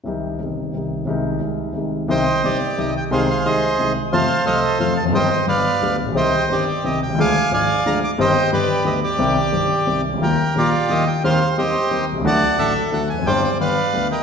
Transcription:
<<
  \new Staff \with { instrumentName = "Bandoneon" } { \time 3/4 \key c \minor \tempo 4 = 178 << { r2. | r2. | g''4 d''4 ees''8 g''8 | f''8 f''8 ees''4. r8 |
a''4 ees''4 f''8 a''8 | g''8 g''8 f''4. r8 | g''4 d''4 ees''8 g''8 | d'''4 aes''4 bes''8 d'''8 |
g''4 d''4 ees''8 d''8~ | d''2~ d''8 r8 | g''4 d''4 ees''8 g''8 | f''8 f''8 ees''4. r8 |
a''4 e''4 fis''8 aes''8 | g''8 g''8 f''4. g''8 | } \\ { r2. | r2. | <c'' ees''>4 g'4. r8 | <aes' c''>4 <aes' c''>4. r8 |
<c'' f''>4 <a' c''>4. r8 | <c'' ees''>4 <b' d''>4. r8 | <c'' ees''>4 g'4. r8 | <f'' aes''>4 <d'' f''>4. r8 |
<c'' ees''>4 <g' b'>4. g'8~ | g'2~ g'8 r8 | bes'4 <f' g'>4. r8 | c''4 <g' c''>4. r8 |
<d'' fis''>4 a'4. r8 | <c'' d''>4 <b' d''>4. <bes' ees''>8 | } >> }
  \new Staff \with { instrumentName = "Grand piano" } { \clef bass \time 3/4 \key c \minor <c, c ees g ees'>4 <g,, g, c ees g ees'>4 <c, c ees g ees'>4 | <c, c ees aes ees'>4 <c, c ees aes ees'>4 <c, c ees aes ees'>4 | <c, c ees g ees'>8 r8 <g,, g, c ees g ees'>8 r8 <c, c ees g ees'>8 r8 | <c, c ees aes ees'>8 r8 <c, c ees aes ees'>8 r8 <c, c ees aes ees'>8 r8 |
<f, c f a f'>8 r8 <c, c f a f'>8 r8 <f, c f a f'>8 r32 e,32 f,32 fis,32 | <g,, g, ees g c' g'>8 r8 <g,, g, d g b g'>8 r8 <d, d g b g'>8 r32 a,,32 bes,,32 b,,32 | <c, c ees g c' g'>8 r8 <g,, g, ees g c' g'>8 r8 <c, c ees g c' g'>8 r32 b,,32 c,32 des,32 | <d, d f aes d' aes'>8 r8 <aes,, aes, f aes d' aes'>8 r8 <d, d f aes d' aes'>8 r8 |
<g,, g, ees g c' g'>8 r8 <g,, g, d g b g'>8 r8 <d, d g b g'>8 r8 | <c, c ees g c' g'>8 r8 <g,, g, ees g c' g'>8 r8 <c, c ees g c' g'>8 r32 c,32 des,32 d,32 | <ees, ees g bes f'>8 r8 <bes,, bes, ees g bes f'>8 r8 <ees, ees g bes f'>8 r8 | <ees, ees g c' g'>8 r8 <ees, ees g c' g'>8 r8 <ees, ees g c' g'>8 r32 b,,32 c,32 des,32 |
<d, d fis a fis'>8 r8 <a,, a, d fis a fis'>8 r8 <d, d fis a fis'>8 r32 e,32 f,32 fis,32 | <g,, g, d g c' g'>8 r8 <g,, g, d g b g'>8 r8 <d, d g b g'>8 r8 | }
>>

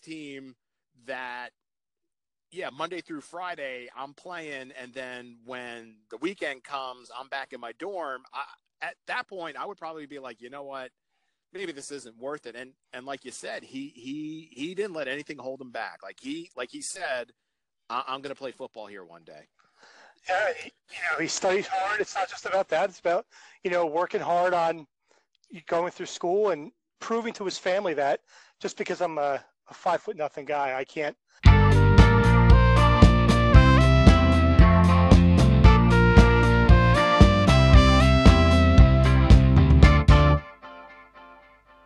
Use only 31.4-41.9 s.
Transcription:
<<
  \new Staff \with { instrumentName = "Trumpet" } { \time 4/4 \key d \minor \tempo 4 = 115 a'8 bes'4. c''8 d''4 d''8 | c''8 e''2 r4. | a'8 bes'4. c''8 d''4 e''8 | d''8 e''2 r4. |
d''8 d''8 r2. | }
  \new Staff \with { instrumentName = "Clean electric guitar" } { \time 4/4 \key d \minor <bes d' a'>8 <bes d'>8 <bes d' a'>8 <f bes d'>8 <f bes>8 <f bes d'>8 <f bes>8 <f bes>8 | <e c' e'>8 <e c'>8 <e c' e'>8 <e c'>8 <f a c'>8 <f a c'>8 <f a>8 <f a>8 | <f bes d'>8 <f bes>8 <f bes d'>8 <f bes>8 <f bes>8 <f bes d'>8 <f bes>8 <g c' e'>8 | <g c' e'>8 <g c'>8 <g c' e'>8 <g c'>8 <g c'>8 <g c' e'>8 <g c'>8 <g c'>8 |
<c' f' a'>8 <c' f' a'>8 r2. | }
  \new Staff \with { instrumentName = "Overdriven electric guitar" } { \clef bass \time 4/4 \key d \minor g,8 g8 bes8 bes,8 bes'8 d'8 f8 bes8 | c8 g8 c'8 e'8 f,8 c'8 f8 a8 | bes,8 f8 bes8 d'8 f'8 d'8 f8 c8 | c8 c8 g8 c'8 e'8 c'8 c8 g8 |
<d f a d'>8 <d f a d'>8 r2. | }
  \new Staff \with { instrumentName = "Fingered electric bass" } { \clef bass \time 4/4 \key d \minor g,,4 a,,8 bes,,4. bes,,4 | c,4 e,4 f,4 f,8 c,8 | bes,,4 bes,,4 bes,,8 r8 g,8 c,8~ | c,4 e,4 c,4 c,8 d,8 |
d,8 d,8 r2. | }
  \new DrumStaff \with { instrumentName = "Drums" } \drummode { \time 4/4 bd8 hh8 <bd sn>8 hh8 bd8 hh8 <bd sn>8 <hh sn>8 | bd8 hh8 <bd sn>8 hh8 bd8 hh8 <bd sn>8 <hh sn>8 | bd8 hh8 <bd sn>8 hh8 bd8 hh8 <bd sn>8 <hh sn>8 | bd8 hh8 <bd sn>8 hh8 bd8 hh8 <bd sn>8 toml16 tomfh16 |
<bd sn>8 <cymc bd>8 r4 r4 r4 | }
>>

